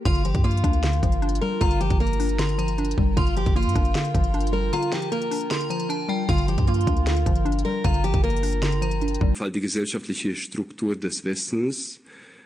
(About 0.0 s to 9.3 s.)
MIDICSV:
0, 0, Header, 1, 7, 480
1, 0, Start_track
1, 0, Key_signature, -2, "minor"
1, 0, Tempo, 389610
1, 67, Time_signature, 4, 2, 24, 8
1, 11516, End_track
2, 0, Start_track
2, 0, Title_t, "Synth bell"
2, 0, Program_c, 0, 98
2, 66, Note_on_c, 0, 84, 98
2, 1937, Note_off_c, 0, 84, 0
2, 1986, Note_on_c, 0, 82, 107
2, 2897, Note_off_c, 0, 82, 0
2, 2947, Note_on_c, 0, 84, 93
2, 3175, Note_off_c, 0, 84, 0
2, 3186, Note_on_c, 0, 82, 83
2, 3863, Note_off_c, 0, 82, 0
2, 3906, Note_on_c, 0, 84, 101
2, 5777, Note_off_c, 0, 84, 0
2, 5825, Note_on_c, 0, 82, 97
2, 6737, Note_off_c, 0, 82, 0
2, 6785, Note_on_c, 0, 84, 91
2, 7014, Note_off_c, 0, 84, 0
2, 7026, Note_on_c, 0, 82, 78
2, 7254, Note_off_c, 0, 82, 0
2, 7266, Note_on_c, 0, 81, 86
2, 7494, Note_off_c, 0, 81, 0
2, 7505, Note_on_c, 0, 79, 84
2, 7734, Note_off_c, 0, 79, 0
2, 7746, Note_on_c, 0, 84, 97
2, 9617, Note_off_c, 0, 84, 0
2, 9665, Note_on_c, 0, 82, 108
2, 10576, Note_off_c, 0, 82, 0
2, 10627, Note_on_c, 0, 84, 88
2, 10855, Note_off_c, 0, 84, 0
2, 10867, Note_on_c, 0, 82, 86
2, 11516, Note_off_c, 0, 82, 0
2, 11516, End_track
3, 0, Start_track
3, 0, Title_t, "Ambient pad"
3, 0, Program_c, 1, 92
3, 68, Note_on_c, 1, 65, 83
3, 68, Note_on_c, 1, 70, 74
3, 68, Note_on_c, 1, 79, 91
3, 3869, Note_off_c, 1, 65, 0
3, 3906, Note_on_c, 1, 65, 81
3, 7698, Note_off_c, 1, 70, 0
3, 7746, Note_on_c, 1, 70, 76
3, 11516, Note_off_c, 1, 65, 0
3, 11516, Note_off_c, 1, 70, 0
3, 11516, Note_off_c, 1, 79, 0
3, 11516, End_track
4, 0, Start_track
4, 0, Title_t, "Steel-string acoustic guitar"
4, 0, Program_c, 2, 25
4, 76, Note_on_c, 2, 65, 99
4, 295, Note_off_c, 2, 65, 0
4, 309, Note_on_c, 2, 67, 75
4, 531, Note_off_c, 2, 67, 0
4, 542, Note_on_c, 2, 65, 94
4, 1695, Note_off_c, 2, 65, 0
4, 1743, Note_on_c, 2, 70, 80
4, 1968, Note_off_c, 2, 70, 0
4, 1980, Note_on_c, 2, 65, 104
4, 2207, Note_off_c, 2, 65, 0
4, 2224, Note_on_c, 2, 67, 88
4, 2449, Note_off_c, 2, 67, 0
4, 2466, Note_on_c, 2, 70, 82
4, 3857, Note_off_c, 2, 70, 0
4, 3903, Note_on_c, 2, 65, 98
4, 4129, Note_off_c, 2, 65, 0
4, 4154, Note_on_c, 2, 67, 79
4, 4374, Note_off_c, 2, 67, 0
4, 4388, Note_on_c, 2, 65, 94
4, 5538, Note_off_c, 2, 65, 0
4, 5580, Note_on_c, 2, 70, 77
4, 5807, Note_off_c, 2, 70, 0
4, 5831, Note_on_c, 2, 65, 102
4, 6053, Note_off_c, 2, 65, 0
4, 6063, Note_on_c, 2, 67, 81
4, 6289, Note_off_c, 2, 67, 0
4, 6304, Note_on_c, 2, 70, 77
4, 7696, Note_off_c, 2, 70, 0
4, 7755, Note_on_c, 2, 65, 100
4, 7975, Note_off_c, 2, 65, 0
4, 7987, Note_on_c, 2, 67, 73
4, 8211, Note_off_c, 2, 67, 0
4, 8220, Note_on_c, 2, 65, 90
4, 9374, Note_off_c, 2, 65, 0
4, 9422, Note_on_c, 2, 70, 80
4, 9648, Note_off_c, 2, 70, 0
4, 9661, Note_on_c, 2, 65, 104
4, 9887, Note_off_c, 2, 65, 0
4, 9905, Note_on_c, 2, 67, 89
4, 10130, Note_off_c, 2, 67, 0
4, 10147, Note_on_c, 2, 70, 85
4, 11516, Note_off_c, 2, 70, 0
4, 11516, End_track
5, 0, Start_track
5, 0, Title_t, "Synth pluck"
5, 0, Program_c, 3, 84
5, 66, Note_on_c, 3, 50, 92
5, 307, Note_on_c, 3, 53, 77
5, 549, Note_on_c, 3, 58, 94
5, 783, Note_on_c, 3, 62, 91
5, 1019, Note_off_c, 3, 50, 0
5, 1034, Note_on_c, 3, 50, 94
5, 1255, Note_off_c, 3, 53, 0
5, 1270, Note_on_c, 3, 53, 83
5, 1490, Note_off_c, 3, 62, 0
5, 1505, Note_on_c, 3, 62, 101
5, 1747, Note_off_c, 3, 58, 0
5, 1750, Note_on_c, 3, 55, 85
5, 1968, Note_off_c, 3, 50, 0
5, 1983, Note_on_c, 3, 50, 99
5, 2211, Note_off_c, 3, 53, 0
5, 2226, Note_on_c, 3, 53, 80
5, 2469, Note_on_c, 3, 58, 93
5, 2690, Note_off_c, 3, 62, 0
5, 2705, Note_on_c, 3, 62, 86
5, 2927, Note_off_c, 3, 50, 0
5, 2942, Note_on_c, 3, 50, 94
5, 2948, Note_off_c, 3, 55, 0
5, 3167, Note_off_c, 3, 53, 0
5, 3182, Note_on_c, 3, 53, 77
5, 3415, Note_off_c, 3, 62, 0
5, 3430, Note_on_c, 3, 62, 86
5, 3668, Note_off_c, 3, 58, 0
5, 3670, Note_on_c, 3, 55, 84
5, 3886, Note_off_c, 3, 50, 0
5, 3901, Note_on_c, 3, 50, 98
5, 3904, Note_off_c, 3, 53, 0
5, 3908, Note_off_c, 3, 55, 0
5, 3908, Note_off_c, 3, 62, 0
5, 4146, Note_on_c, 3, 53, 79
5, 4381, Note_on_c, 3, 58, 91
5, 4624, Note_on_c, 3, 62, 91
5, 4850, Note_off_c, 3, 50, 0
5, 4865, Note_on_c, 3, 50, 88
5, 5097, Note_off_c, 3, 53, 0
5, 5112, Note_on_c, 3, 53, 91
5, 5333, Note_off_c, 3, 62, 0
5, 5348, Note_on_c, 3, 62, 97
5, 5575, Note_on_c, 3, 55, 88
5, 5584, Note_off_c, 3, 58, 0
5, 5807, Note_off_c, 3, 50, 0
5, 5821, Note_on_c, 3, 50, 98
5, 6053, Note_off_c, 3, 53, 0
5, 6068, Note_on_c, 3, 53, 75
5, 6306, Note_on_c, 3, 58, 87
5, 6530, Note_off_c, 3, 62, 0
5, 6545, Note_on_c, 3, 62, 100
5, 6769, Note_off_c, 3, 50, 0
5, 6781, Note_off_c, 3, 55, 0
5, 6784, Note_on_c, 3, 50, 91
5, 7008, Note_off_c, 3, 53, 0
5, 7022, Note_on_c, 3, 53, 87
5, 7244, Note_off_c, 3, 62, 0
5, 7259, Note_on_c, 3, 62, 95
5, 7495, Note_on_c, 3, 55, 95
5, 7506, Note_off_c, 3, 58, 0
5, 7730, Note_off_c, 3, 50, 0
5, 7741, Note_off_c, 3, 55, 0
5, 7743, Note_off_c, 3, 62, 0
5, 7744, Note_off_c, 3, 53, 0
5, 7745, Note_on_c, 3, 50, 92
5, 7986, Note_on_c, 3, 53, 74
5, 8227, Note_on_c, 3, 58, 92
5, 8461, Note_on_c, 3, 62, 88
5, 8696, Note_off_c, 3, 50, 0
5, 8711, Note_on_c, 3, 50, 93
5, 8933, Note_off_c, 3, 53, 0
5, 8948, Note_on_c, 3, 53, 82
5, 9167, Note_off_c, 3, 62, 0
5, 9182, Note_on_c, 3, 62, 97
5, 9427, Note_off_c, 3, 58, 0
5, 9429, Note_on_c, 3, 55, 87
5, 9648, Note_off_c, 3, 50, 0
5, 9663, Note_on_c, 3, 50, 106
5, 9889, Note_off_c, 3, 53, 0
5, 9904, Note_on_c, 3, 53, 80
5, 10148, Note_on_c, 3, 58, 92
5, 10370, Note_off_c, 3, 62, 0
5, 10385, Note_on_c, 3, 62, 86
5, 10608, Note_off_c, 3, 50, 0
5, 10623, Note_on_c, 3, 50, 93
5, 10628, Note_off_c, 3, 55, 0
5, 10845, Note_off_c, 3, 53, 0
5, 10859, Note_on_c, 3, 53, 81
5, 11094, Note_off_c, 3, 62, 0
5, 11109, Note_on_c, 3, 62, 88
5, 11347, Note_off_c, 3, 58, 0
5, 11350, Note_on_c, 3, 55, 87
5, 11516, Note_off_c, 3, 50, 0
5, 11516, Note_off_c, 3, 53, 0
5, 11516, Note_off_c, 3, 55, 0
5, 11516, Note_off_c, 3, 62, 0
5, 11516, End_track
6, 0, Start_track
6, 0, Title_t, "808-style bass"
6, 0, Program_c, 4, 38
6, 67, Note_on_c, 4, 31, 110
6, 412, Note_off_c, 4, 31, 0
6, 427, Note_on_c, 4, 43, 107
6, 772, Note_off_c, 4, 43, 0
6, 786, Note_on_c, 4, 38, 104
6, 1247, Note_off_c, 4, 38, 0
6, 1267, Note_on_c, 4, 31, 102
6, 1727, Note_off_c, 4, 31, 0
6, 1986, Note_on_c, 4, 31, 114
6, 2332, Note_off_c, 4, 31, 0
6, 2347, Note_on_c, 4, 31, 102
6, 3617, Note_off_c, 4, 31, 0
6, 3668, Note_on_c, 4, 31, 105
6, 3897, Note_off_c, 4, 31, 0
6, 3906, Note_on_c, 4, 31, 111
6, 4252, Note_off_c, 4, 31, 0
6, 4267, Note_on_c, 4, 31, 108
6, 4506, Note_on_c, 4, 43, 98
6, 4525, Note_off_c, 4, 31, 0
6, 4620, Note_off_c, 4, 43, 0
6, 4626, Note_on_c, 4, 31, 105
6, 4857, Note_off_c, 4, 31, 0
6, 5106, Note_on_c, 4, 31, 102
6, 5798, Note_off_c, 4, 31, 0
6, 7746, Note_on_c, 4, 31, 118
6, 8092, Note_off_c, 4, 31, 0
6, 8106, Note_on_c, 4, 43, 104
6, 8452, Note_off_c, 4, 43, 0
6, 8466, Note_on_c, 4, 38, 109
6, 8927, Note_off_c, 4, 38, 0
6, 8947, Note_on_c, 4, 31, 103
6, 9407, Note_off_c, 4, 31, 0
6, 9666, Note_on_c, 4, 31, 113
6, 10012, Note_off_c, 4, 31, 0
6, 10026, Note_on_c, 4, 31, 104
6, 11297, Note_off_c, 4, 31, 0
6, 11348, Note_on_c, 4, 31, 103
6, 11516, Note_off_c, 4, 31, 0
6, 11516, End_track
7, 0, Start_track
7, 0, Title_t, "Drums"
7, 67, Note_on_c, 9, 36, 113
7, 68, Note_on_c, 9, 42, 74
7, 186, Note_off_c, 9, 42, 0
7, 186, Note_on_c, 9, 42, 62
7, 190, Note_off_c, 9, 36, 0
7, 307, Note_off_c, 9, 42, 0
7, 307, Note_on_c, 9, 42, 76
7, 426, Note_off_c, 9, 42, 0
7, 426, Note_on_c, 9, 42, 65
7, 427, Note_on_c, 9, 36, 102
7, 547, Note_off_c, 9, 42, 0
7, 547, Note_on_c, 9, 42, 42
7, 550, Note_off_c, 9, 36, 0
7, 627, Note_off_c, 9, 42, 0
7, 627, Note_on_c, 9, 42, 55
7, 707, Note_off_c, 9, 42, 0
7, 707, Note_on_c, 9, 42, 73
7, 786, Note_on_c, 9, 36, 106
7, 789, Note_off_c, 9, 42, 0
7, 789, Note_on_c, 9, 42, 96
7, 902, Note_off_c, 9, 42, 0
7, 902, Note_on_c, 9, 42, 56
7, 909, Note_off_c, 9, 36, 0
7, 1026, Note_off_c, 9, 42, 0
7, 1026, Note_on_c, 9, 42, 80
7, 1027, Note_on_c, 9, 38, 123
7, 1148, Note_off_c, 9, 42, 0
7, 1148, Note_on_c, 9, 42, 61
7, 1150, Note_off_c, 9, 38, 0
7, 1267, Note_on_c, 9, 36, 94
7, 1270, Note_off_c, 9, 42, 0
7, 1270, Note_on_c, 9, 42, 86
7, 1382, Note_off_c, 9, 42, 0
7, 1382, Note_on_c, 9, 42, 61
7, 1390, Note_off_c, 9, 36, 0
7, 1505, Note_off_c, 9, 42, 0
7, 1507, Note_on_c, 9, 42, 43
7, 1587, Note_off_c, 9, 42, 0
7, 1587, Note_on_c, 9, 42, 54
7, 1666, Note_off_c, 9, 42, 0
7, 1666, Note_on_c, 9, 42, 69
7, 1789, Note_off_c, 9, 42, 0
7, 1986, Note_on_c, 9, 36, 111
7, 1986, Note_on_c, 9, 42, 75
7, 2105, Note_off_c, 9, 42, 0
7, 2105, Note_on_c, 9, 42, 62
7, 2109, Note_off_c, 9, 36, 0
7, 2227, Note_off_c, 9, 42, 0
7, 2227, Note_on_c, 9, 42, 75
7, 2345, Note_off_c, 9, 42, 0
7, 2345, Note_on_c, 9, 42, 67
7, 2347, Note_on_c, 9, 36, 107
7, 2466, Note_off_c, 9, 42, 0
7, 2466, Note_on_c, 9, 42, 42
7, 2470, Note_off_c, 9, 36, 0
7, 2546, Note_off_c, 9, 42, 0
7, 2546, Note_on_c, 9, 42, 57
7, 2626, Note_off_c, 9, 42, 0
7, 2626, Note_on_c, 9, 42, 72
7, 2708, Note_on_c, 9, 46, 97
7, 2749, Note_off_c, 9, 42, 0
7, 2822, Note_on_c, 9, 42, 56
7, 2831, Note_off_c, 9, 46, 0
7, 2945, Note_off_c, 9, 42, 0
7, 2945, Note_on_c, 9, 42, 81
7, 2946, Note_on_c, 9, 38, 122
7, 3068, Note_off_c, 9, 42, 0
7, 3068, Note_on_c, 9, 42, 64
7, 3069, Note_off_c, 9, 38, 0
7, 3190, Note_off_c, 9, 42, 0
7, 3190, Note_on_c, 9, 42, 90
7, 3302, Note_off_c, 9, 42, 0
7, 3302, Note_on_c, 9, 42, 60
7, 3426, Note_off_c, 9, 42, 0
7, 3427, Note_on_c, 9, 42, 42
7, 3507, Note_off_c, 9, 42, 0
7, 3507, Note_on_c, 9, 42, 57
7, 3587, Note_off_c, 9, 42, 0
7, 3587, Note_on_c, 9, 42, 70
7, 3668, Note_on_c, 9, 36, 98
7, 3710, Note_off_c, 9, 42, 0
7, 3791, Note_off_c, 9, 36, 0
7, 3906, Note_on_c, 9, 36, 109
7, 3907, Note_on_c, 9, 42, 75
7, 4025, Note_off_c, 9, 42, 0
7, 4025, Note_on_c, 9, 42, 63
7, 4030, Note_off_c, 9, 36, 0
7, 4147, Note_off_c, 9, 42, 0
7, 4147, Note_on_c, 9, 42, 73
7, 4266, Note_off_c, 9, 42, 0
7, 4266, Note_on_c, 9, 42, 65
7, 4267, Note_on_c, 9, 36, 107
7, 4387, Note_off_c, 9, 42, 0
7, 4387, Note_on_c, 9, 42, 40
7, 4390, Note_off_c, 9, 36, 0
7, 4467, Note_off_c, 9, 42, 0
7, 4467, Note_on_c, 9, 42, 55
7, 4546, Note_off_c, 9, 42, 0
7, 4546, Note_on_c, 9, 42, 72
7, 4626, Note_on_c, 9, 36, 106
7, 4629, Note_off_c, 9, 42, 0
7, 4629, Note_on_c, 9, 42, 97
7, 4743, Note_off_c, 9, 42, 0
7, 4743, Note_on_c, 9, 42, 59
7, 4749, Note_off_c, 9, 36, 0
7, 4865, Note_off_c, 9, 42, 0
7, 4865, Note_on_c, 9, 42, 81
7, 4866, Note_on_c, 9, 38, 121
7, 4987, Note_off_c, 9, 42, 0
7, 4987, Note_on_c, 9, 42, 61
7, 4989, Note_off_c, 9, 38, 0
7, 5107, Note_on_c, 9, 36, 96
7, 5109, Note_off_c, 9, 42, 0
7, 5109, Note_on_c, 9, 42, 87
7, 5222, Note_off_c, 9, 42, 0
7, 5222, Note_on_c, 9, 42, 61
7, 5230, Note_off_c, 9, 36, 0
7, 5345, Note_off_c, 9, 42, 0
7, 5347, Note_on_c, 9, 42, 42
7, 5427, Note_off_c, 9, 42, 0
7, 5427, Note_on_c, 9, 42, 58
7, 5506, Note_off_c, 9, 42, 0
7, 5506, Note_on_c, 9, 42, 69
7, 5630, Note_off_c, 9, 42, 0
7, 5828, Note_on_c, 9, 42, 74
7, 5945, Note_off_c, 9, 42, 0
7, 5945, Note_on_c, 9, 42, 61
7, 6066, Note_off_c, 9, 42, 0
7, 6066, Note_on_c, 9, 38, 104
7, 6066, Note_on_c, 9, 42, 77
7, 6186, Note_off_c, 9, 42, 0
7, 6186, Note_on_c, 9, 42, 68
7, 6189, Note_off_c, 9, 38, 0
7, 6306, Note_off_c, 9, 42, 0
7, 6306, Note_on_c, 9, 42, 66
7, 6426, Note_off_c, 9, 42, 0
7, 6426, Note_on_c, 9, 42, 42
7, 6548, Note_on_c, 9, 46, 98
7, 6549, Note_off_c, 9, 42, 0
7, 6662, Note_on_c, 9, 42, 58
7, 6671, Note_off_c, 9, 46, 0
7, 6785, Note_off_c, 9, 42, 0
7, 6785, Note_on_c, 9, 38, 121
7, 6785, Note_on_c, 9, 42, 85
7, 6907, Note_off_c, 9, 42, 0
7, 6907, Note_on_c, 9, 42, 61
7, 6909, Note_off_c, 9, 38, 0
7, 7029, Note_off_c, 9, 42, 0
7, 7029, Note_on_c, 9, 42, 89
7, 7141, Note_off_c, 9, 42, 0
7, 7141, Note_on_c, 9, 42, 60
7, 7264, Note_off_c, 9, 42, 0
7, 7271, Note_on_c, 9, 42, 69
7, 7394, Note_off_c, 9, 42, 0
7, 7746, Note_on_c, 9, 36, 113
7, 7747, Note_on_c, 9, 42, 73
7, 7864, Note_off_c, 9, 42, 0
7, 7864, Note_on_c, 9, 42, 63
7, 7869, Note_off_c, 9, 36, 0
7, 7985, Note_off_c, 9, 42, 0
7, 7985, Note_on_c, 9, 42, 73
7, 8105, Note_off_c, 9, 42, 0
7, 8105, Note_on_c, 9, 42, 68
7, 8106, Note_on_c, 9, 36, 106
7, 8226, Note_off_c, 9, 42, 0
7, 8226, Note_on_c, 9, 42, 40
7, 8229, Note_off_c, 9, 36, 0
7, 8306, Note_off_c, 9, 42, 0
7, 8306, Note_on_c, 9, 42, 56
7, 8386, Note_off_c, 9, 42, 0
7, 8386, Note_on_c, 9, 42, 71
7, 8465, Note_on_c, 9, 36, 106
7, 8468, Note_off_c, 9, 42, 0
7, 8468, Note_on_c, 9, 42, 97
7, 8582, Note_off_c, 9, 42, 0
7, 8582, Note_on_c, 9, 42, 59
7, 8589, Note_off_c, 9, 36, 0
7, 8705, Note_off_c, 9, 42, 0
7, 8706, Note_on_c, 9, 38, 125
7, 8706, Note_on_c, 9, 42, 83
7, 8828, Note_off_c, 9, 42, 0
7, 8828, Note_on_c, 9, 42, 61
7, 8830, Note_off_c, 9, 38, 0
7, 8946, Note_on_c, 9, 36, 95
7, 8950, Note_off_c, 9, 42, 0
7, 8950, Note_on_c, 9, 42, 89
7, 9062, Note_off_c, 9, 42, 0
7, 9062, Note_on_c, 9, 42, 60
7, 9070, Note_off_c, 9, 36, 0
7, 9185, Note_off_c, 9, 42, 0
7, 9187, Note_on_c, 9, 42, 41
7, 9266, Note_off_c, 9, 42, 0
7, 9266, Note_on_c, 9, 42, 58
7, 9346, Note_off_c, 9, 42, 0
7, 9346, Note_on_c, 9, 42, 69
7, 9469, Note_off_c, 9, 42, 0
7, 9666, Note_on_c, 9, 36, 116
7, 9666, Note_on_c, 9, 42, 76
7, 9784, Note_off_c, 9, 42, 0
7, 9784, Note_on_c, 9, 42, 61
7, 9789, Note_off_c, 9, 36, 0
7, 9905, Note_off_c, 9, 42, 0
7, 9905, Note_on_c, 9, 42, 75
7, 10025, Note_off_c, 9, 42, 0
7, 10025, Note_on_c, 9, 42, 66
7, 10026, Note_on_c, 9, 36, 103
7, 10146, Note_off_c, 9, 42, 0
7, 10146, Note_on_c, 9, 42, 42
7, 10150, Note_off_c, 9, 36, 0
7, 10226, Note_off_c, 9, 42, 0
7, 10226, Note_on_c, 9, 42, 55
7, 10306, Note_off_c, 9, 42, 0
7, 10306, Note_on_c, 9, 42, 71
7, 10388, Note_on_c, 9, 46, 97
7, 10429, Note_off_c, 9, 42, 0
7, 10502, Note_on_c, 9, 42, 57
7, 10511, Note_off_c, 9, 46, 0
7, 10625, Note_off_c, 9, 42, 0
7, 10625, Note_on_c, 9, 42, 83
7, 10626, Note_on_c, 9, 38, 120
7, 10747, Note_off_c, 9, 42, 0
7, 10747, Note_on_c, 9, 42, 64
7, 10749, Note_off_c, 9, 38, 0
7, 10869, Note_off_c, 9, 42, 0
7, 10869, Note_on_c, 9, 42, 86
7, 10981, Note_off_c, 9, 42, 0
7, 10981, Note_on_c, 9, 42, 62
7, 11104, Note_off_c, 9, 42, 0
7, 11106, Note_on_c, 9, 42, 42
7, 11186, Note_off_c, 9, 42, 0
7, 11186, Note_on_c, 9, 42, 58
7, 11266, Note_off_c, 9, 42, 0
7, 11266, Note_on_c, 9, 42, 70
7, 11348, Note_on_c, 9, 36, 104
7, 11389, Note_off_c, 9, 42, 0
7, 11471, Note_off_c, 9, 36, 0
7, 11516, End_track
0, 0, End_of_file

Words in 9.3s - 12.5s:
Fall die gesellschaftliche Struktur des Westens